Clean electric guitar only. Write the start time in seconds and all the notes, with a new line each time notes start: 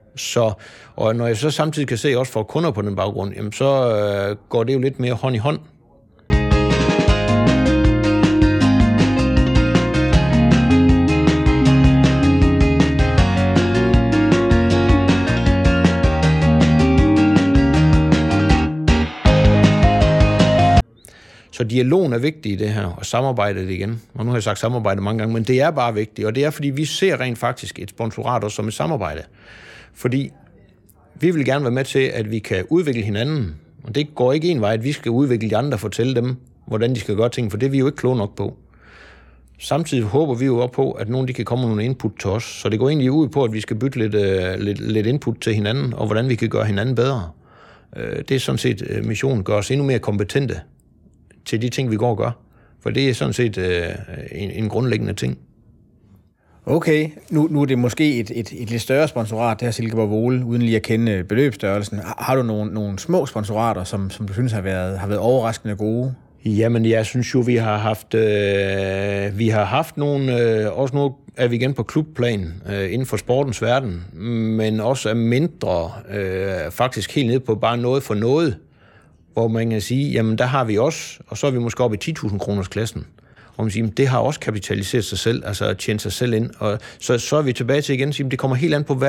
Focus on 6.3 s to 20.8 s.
Already playing: G#3 G#4 C5
6.32 D#4
6.51 G#4
6.70 D#4
6.90 G#4
7.09 G#3
7.29 F4
7.47 D#4
7.65 C5
7.84 F4
8.04 D#4
8.23 F4
8.43 D#4
8.62 G#3
8.81 F4
8.98 D#4
9.17 C5
9.36 D#4
9.46 F4
9.56 D#4
9.75 F4
9.94 D#4
10.12 C#3
10.31 D#4
10.51 C4
10.70 G#4
10.89 D#4
11.09 C4
11.28 D#4
11.47 C4
11.67 C#3
11.85 D#4
12.05 C4
12.24 G#4
12.42 D#4
12.80 D#4
12.99 C4
13.17 F#3
13.36 C#4
13.56 A#3
13.74 F4
13.94 C#4
14.13 A#3
14.32 C#4
14.50 A#3
14.89 C#4
15.08 A#3
15.27 D#4
15.37 F4
15.46 C#4
15.65 A#3
15.85 C#4
16.04 D#3
16.23 D#3
16.42 C#4
16.61 A#3
16.80 G4
16.98 C#4
17.17 A#3
17.36 C#4
17.55 A#3
17.74 D#3
17.93 C#4
18.12 A#3
18.30 F4
18.39 G4
19.25 G#2 D#4
19.45 G#3
19.64 D#4
19.83 C4
20.02 D#3
20.21 D#4
20.39 C4
20.59 D#4
20.77 G#2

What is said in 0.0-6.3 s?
Så, og når jeg så samtidig kan se også for kunder på den baggrund, jamen så øh, går det jo lidt mere hånd i hånd.